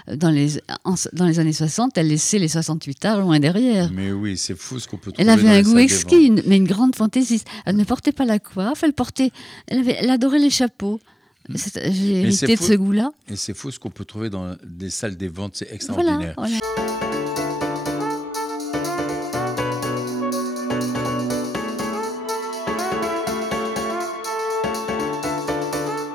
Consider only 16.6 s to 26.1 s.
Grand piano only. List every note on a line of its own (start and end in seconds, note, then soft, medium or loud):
16.77 16.86 A3 medium
16.77 16.86 F4 medium
16.77 16.86 G4 medium
16.77 16.86 A4 medium
16.77 16.86 C#5 medium
17.01 17.10 A3 medium
17.01 17.10 F4 medium
17.01 17.10 G4 medium
17.01 17.10 A4 medium
17.01 17.10 C#5 medium
17.12 17.24 D3 medium
17.12 17.24 F4 medium
17.12 17.24 G4 medium
17.12 17.24 A4 medium
17.12 17.24 C#5 medium
17.37 17.48 D3 medium
17.37 17.48 F4 medium
17.37 17.48 A4 medium
17.37 17.48 B4 medium
17.37 17.48 E5 medium
17.61 17.73 D3 loud
17.61 17.73 F4 medium
17.61 17.73 A4 medium
17.61 17.73 B4 medium
17.61 17.73 D5 loud
17.86 17.98 D3 medium
17.86 17.98 F4 medium
17.86 17.98 A4 medium
17.86 17.98 B4 medium
17.86 17.98 D5 medium
18.73 18.83 D3 medium
18.73 18.83 F4 medium
18.73 18.83 A4 medium
18.73 18.83 B4 medium
18.73 18.83 D5 medium
18.98 19.07 D3 medium
18.98 19.07 F4 medium
18.98 19.07 A4 medium
18.98 19.07 B4 medium
18.98 19.07 D5 medium
19.09 19.21 F4 medium
19.09 19.21 A4 medium
19.09 19.21 B4 medium
19.09 19.21 D5 medium
19.33 19.45 B2 medium
19.33 19.45 D4 medium
19.33 19.45 A4 medium
19.33 19.45 B4 medium
19.33 19.45 D5 medium
19.58 19.70 B2 medium
19.58 19.70 D4 medium
19.58 19.70 A4 medium
19.58 19.70 B4 medium
19.58 19.70 C#5 loud
19.82 19.94 B2 medium
19.82 19.94 D4 medium
19.82 19.94 A4 medium
19.82 19.94 B4 medium
19.82 19.94 C#5 medium
20.70 20.79 B2 medium
20.70 20.79 D4 medium
20.70 20.79 A4 medium
20.70 20.79 B4 medium
20.70 20.79 C#5 medium
20.95 21.04 B2 medium
20.95 21.04 D4 medium
20.95 21.04 A4 medium
20.95 21.04 B4 medium
20.95 21.04 C#5 medium
21.05 21.17 B2 medium
21.05 21.17 D4 medium
21.05 21.17 A4 medium
21.05 21.17 B4 medium
21.05 21.17 C#5 medium
21.30 21.42 D4 medium
21.30 21.42 A4 medium
21.30 21.42 B4 medium
21.30 21.42 D5 medium
21.55 21.66 A3 loud
21.55 21.66 E4 medium
21.55 21.66 G#4 medium
21.55 21.66 A4 medium
21.55 21.66 C#5 loud
21.79 21.91 A3 medium
21.79 21.91 E4 medium
21.79 21.91 G#4 medium
21.79 21.91 A4 medium
21.79 21.91 C#5 medium
22.67 22.76 A3 medium
22.67 22.76 E4 medium
22.67 22.76 G#4 medium
22.67 22.76 A4 medium
22.67 22.76 C#5 medium
22.92 23.01 A3 medium
22.92 23.01 E4 medium
22.92 23.01 G#4 medium
22.92 23.01 A4 medium
22.92 23.01 C#5 medium
23.02 23.14 E4 medium
23.02 23.14 G#4 medium
23.02 23.14 A4 medium
23.02 23.14 C#5 medium
23.27 23.39 A3 medium
23.27 23.39 F4 medium
23.27 23.39 G4 medium
23.27 23.39 A4 medium
23.27 23.39 F5 medium
23.51 23.63 A3 loud
23.51 23.63 F4 medium
23.51 23.63 G4 medium
23.51 23.63 A4 medium
23.51 23.63 C#5 loud
23.76 23.88 A3 medium
23.76 23.88 F4 medium
23.76 23.88 G4 medium
23.76 23.88 A4 medium
23.76 23.88 C#5 medium
24.64 24.73 A3 medium
24.64 24.73 F4 medium
24.64 24.73 G4 medium
24.64 24.73 A4 medium
24.64 24.73 C#5 loud
24.88 24.97 A3 medium
24.88 24.97 F4 medium
24.88 24.97 G4 medium
24.88 24.97 A4 medium
24.88 24.97 C#5 medium
24.99 25.11 D3 medium
24.99 25.11 F4 medium
24.99 25.11 G4 medium
24.99 25.11 A4 medium
24.99 25.11 C#5 medium
25.23 25.35 D3 medium
25.23 25.35 F4 medium
25.23 25.35 A4 medium
25.23 25.35 B4 medium
25.23 25.35 E5 medium
25.48 25.60 D3 medium
25.48 25.60 F4 medium
25.48 25.60 A4 medium
25.48 25.60 B4 medium
25.48 25.60 D5 loud
25.73 25.84 D3 medium
25.73 25.84 F4 medium
25.73 25.84 A4 medium
25.73 25.85 B4 medium
25.73 25.84 D5 medium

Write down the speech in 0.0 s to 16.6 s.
dans les dans les années 60. Elle laissait les 68 arts loin derrière. Mais oui, c'est fou ce qu'on peut trouver. Elle avait un goût exquis, mais une grande fantaisie. Elle ne portait pas la coiffe. Elle portait. Elle, avait, elle adorait les chapeaux. J'ai hérité de ce goût-là. Et c'est fou ce qu'on peut trouver dans des salles des ventes, c'est extraordinaire.